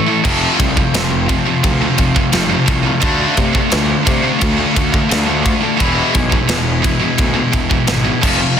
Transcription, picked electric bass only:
0.25 0.46 F1 loud
0.59 0.80 C2 medium
0.95 1.36 F1 loud
1.64 1.85 D2 medium
1.99 2.19 F1 medium
2.35 2.55 F1 medium
2.68 2.89 C2 loud
3.03 3.24 D2 medium
3.38 3.59 C3 loud
3.73 3.94 D2 loud
4.07 4.28 C3 medium
4.42 4.63 D2 loud
4.77 4.98 D2 medium
5.12 5.53 D2 medium
5.81 6.01 E1 medium
6.15 6.36 B1 medium
6.49 6.91 E1 medium
7.19 7.40 D2 loud
7.54 7.74 E1 medium
7.88 8.09 G#1 medium
8.23 8.44 F1 medium

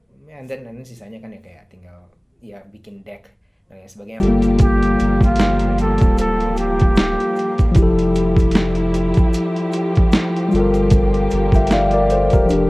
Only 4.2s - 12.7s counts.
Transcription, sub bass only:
4.22 4.96 G1 medium
5.01 5.98 G1 medium
6.02 7.16 D1 loud
7.76 9.13 F1 medium
10.53 11.28 G1 medium
11.33 12.30 G1 medium
12.34 12.48 D1 medium
12.51 12.70 F1 loud

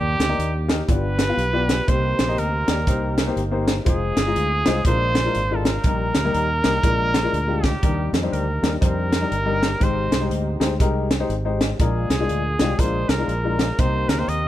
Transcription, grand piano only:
0.00 0.65 D#3 medium
0.00 0.16 A#3 medium
0.00 0.16 D#4 medium
0.00 0.16 G4 medium
0.00 0.16 D5 medium
0.29 0.50 A#3 medium
0.29 0.50 D#4 medium
0.29 0.50 G4 medium
0.29 0.50 D5 medium
0.68 0.80 A#3 medium
0.68 0.80 D#4 medium
0.68 0.80 G4 medium
0.68 0.80 A#4 medium
0.88 1.64 G2 medium
0.88 1.15 B3 medium
0.88 1.15 F4 medium
0.88 1.15 G4 medium
0.88 1.16 D5 medium
1.28 1.40 B3 medium
1.28 1.41 F4 medium
1.28 1.41 G4 medium
1.28 1.41 F5 medium
1.53 1.76 B3 medium
1.53 1.76 F4 medium
1.53 1.76 G4 medium
1.53 1.76 D5 medium
1.87 2.64 C3 medium
1.87 2.14 A#3 medium
1.87 2.14 D#4 medium
1.87 2.14 G4 medium
1.87 2.15 C5 medium
2.27 2.48 A#3 medium
2.27 2.49 D#4 medium
2.27 2.49 G4 medium
2.27 2.49 D#5 medium
2.68 2.79 A#3 medium
2.68 2.79 D#4 medium
2.68 2.79 G4 medium
2.68 2.79 D5 medium
2.88 3.14 A#3 medium
2.88 3.14 D#4 medium
2.88 3.14 G4 medium
2.88 3.14 C5 medium
3.27 3.39 A#3 medium
3.27 3.39 D#4 medium
3.27 3.39 G4 medium
3.27 3.39 C5 medium
3.51 3.74 A#3 medium
3.51 3.74 D#4 medium
3.51 3.74 G4 medium
3.51 3.74 C5 medium
3.85 4.12 G#3 medium
3.85 4.12 D#4 medium
3.85 4.13 F4 medium
3.85 4.13 C5 medium
4.26 4.47 G#3 medium
4.26 4.47 D#4 medium
4.26 4.48 F4 medium
4.26 4.48 D#5 medium
4.66 4.77 G#3 medium
4.66 4.78 D#4 medium
4.66 4.77 F4 medium
4.66 4.77 C5 loud
4.86 5.62 A#2 medium
4.86 5.13 G#3 medium
4.86 5.13 D4 medium
4.86 5.13 F4 medium
4.86 5.13 A#4 medium
5.25 5.37 G#3 medium
5.25 5.38 D4 medium
5.25 5.38 F4 medium
5.25 5.38 A#4 medium
5.51 5.73 G#3 medium
5.51 5.73 D4 medium
5.51 5.73 F4 medium
5.51 5.73 A#4 medium
5.85 6.61 A#2 medium
5.85 6.12 G3 medium
5.85 6.12 A#3 medium
5.85 6.12 D#4 medium
5.85 6.12 A#4 medium
6.24 6.46 G3 medium
6.24 6.45 A#3 medium
6.24 6.46 D#4 medium
6.24 6.46 A#4 medium
6.65 6.76 G3 medium
6.65 6.76 A#3 medium
6.65 6.76 D#4 medium
6.65 6.76 A#4 medium
6.83 7.60 A#2 medium
6.83 7.10 G#3 medium
6.83 7.11 D4 medium
6.83 7.11 F4 medium
6.83 7.11 A#4 medium
7.23 7.36 G#3 medium
7.23 7.36 D4 medium
7.23 7.36 F4 medium
7.23 7.36 A#4 medium
7.47 7.71 G#3 medium
7.47 7.71 D4 medium
7.47 7.71 F4 medium
7.47 7.71 G4 medium
7.83 8.59 D#3 medium
7.83 8.10 G3 medium
7.83 8.10 D4 medium
7.83 8.10 D#4 medium
7.83 8.10 A#4 medium
8.23 8.44 G3 medium
8.23 8.44 D4 medium
8.23 8.44 D#4 medium
8.23 8.44 C5 medium
8.62 8.74 G3 medium
8.62 8.74 D4 medium
8.62 8.74 D#4 medium
8.62 8.74 A#4 medium
8.81 9.09 G3 medium
8.81 9.08 D4 medium
8.81 9.08 D#4 medium
8.81 9.09 C5 medium
9.21 9.34 G3 medium
9.21 9.34 D4 medium
9.21 9.34 D#4 medium
9.21 9.34 A#4 medium
9.45 9.69 G3 medium
9.45 9.69 D4 medium
9.45 9.69 D#4 medium
9.45 9.69 A#4 medium
9.80 10.57 G#2 medium
9.80 10.08 G#3 medium
9.80 10.08 D#4 medium
9.80 10.08 G4 medium
9.80 10.08 C5 medium
10.20 10.42 G#3 medium
10.20 10.42 D#4 medium
10.20 10.43 G4 medium
10.20 10.43 C5 medium
10.60 10.72 G#3 medium
10.60 10.72 D#4 medium
10.60 10.72 G4 medium
10.60 10.72 C5 medium
10.80 11.07 G#3 medium
10.80 11.08 D#4 medium
10.80 11.08 G4 medium
10.80 11.08 A#4 medium
11.20 11.33 G#3 medium
11.20 11.33 D#4 medium
11.20 11.33 G4 medium
11.20 11.33 C5 medium
11.45 11.68 G#3 medium
11.45 11.68 D#4 medium
11.45 11.68 G4 medium
11.45 11.68 C5 medium
11.80 12.56 A#2 medium
11.80 12.07 G#3 medium
11.80 12.07 D4 medium
11.80 12.07 F4 medium
11.80 12.07 A#4 medium
12.20 12.41 G#3 medium
12.20 12.41 D4 medium
12.20 12.41 F4 medium
12.20 12.42 G#4 medium
12.60 12.71 G#3 medium
12.60 12.71 D4 medium
12.60 12.72 F4 medium
12.60 12.72 G4 medium
12.78 13.06 G#3 medium
12.78 13.06 D4 medium
12.78 13.06 F4 medium
12.78 13.06 A#4 medium
13.18 13.31 G#3 medium
13.18 13.31 D4 medium
13.18 13.31 F4 medium
13.18 13.32 A#4 medium
13.44 13.67 G#3 medium
13.44 13.67 D4 medium
13.44 13.67 F4 medium
13.44 13.67 A#4 medium
13.78 14.48 C3 medium
13.78 14.05 A#3 medium
13.78 14.05 D#4 medium
13.78 14.06 G4 medium
13.78 14.06 C5 medium
14.18 14.39 A#3 medium
14.18 14.39 D#4 medium
14.18 14.40 G4 medium
14.18 14.40 A#4 medium

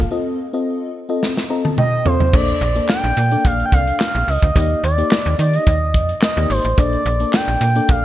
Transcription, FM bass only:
2.33 2.53 A#1 loud
2.61 2.81 A#1 loud
3.04 3.13 A#1 medium
3.17 3.37 A#2 loud
3.45 3.64 A#1 loud
3.72 3.92 C2 medium
4.15 4.24 A#1 loud
4.28 4.38 C#2 medium
4.42 4.52 D2 medium
4.56 4.75 D#2 loud
4.84 5.03 D#2 loud
5.26 5.35 D#2 loud
5.39 5.59 D#3 medium
5.67 5.96 D#2 loud
5.94 6.14 F2 medium
6.37 6.46 D#2 loud
6.50 6.60 G#1 loud
6.65 6.74 A1 medium
6.78 6.98 A#1 loud
7.06 7.25 A#1 loud
7.48 7.57 A#1 medium
7.61 7.81 A#2 loud
7.89 8.05 A#1 loud

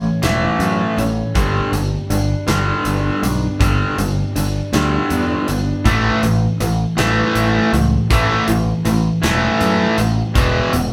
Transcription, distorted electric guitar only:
5.85 6.21 A2 medium
5.85 6.21 E3 medium
5.85 6.21 A3 loud
6.23 6.57 A2 medium
6.23 6.57 E3 medium
6.60 6.94 A2 medium
6.60 6.94 E3 medium
6.97 7.70 A2 medium
6.97 7.71 E3 medium
6.97 7.71 A3 medium
7.73 8.07 A2 medium
7.73 8.07 E3 medium
8.10 8.46 A2 medium
8.10 8.46 E3 medium
8.10 8.47 A3 loud
8.49 8.82 A2 medium
8.49 8.82 E3 medium
8.86 9.19 A2 medium
8.86 9.20 E3 medium
9.23 9.96 A2 medium
9.23 9.96 E3 medium
9.23 9.96 A3 loud
9.98 10.32 A2 medium
9.98 10.32 E3 medium
10.36 10.71 E2 medium
10.36 10.71 B2 loud
10.36 10.72 E3 loud
10.73 10.92 E2 medium
10.73 10.92 B2 medium

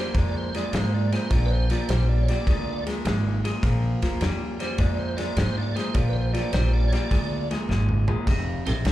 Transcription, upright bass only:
0.15 0.51 F2 medium
0.72 1.09 G#2 medium
1.31 1.67 A#1 medium
1.89 2.25 A#1 medium
2.47 2.83 D2 medium
3.05 3.41 G#1 medium
3.63 3.88 A#1 medium
4.02 4.14 D2 medium
4.21 4.57 F2 loud
4.79 5.16 F2 medium
5.36 5.73 G#2 medium
5.95 6.31 A#1 medium
6.53 6.89 A#1 medium
7.11 7.48 D2 medium
7.69 8.05 G#1 medium
8.27 8.52 F1 medium
8.67 8.78 A1 medium
8.85 8.92 C2 medium

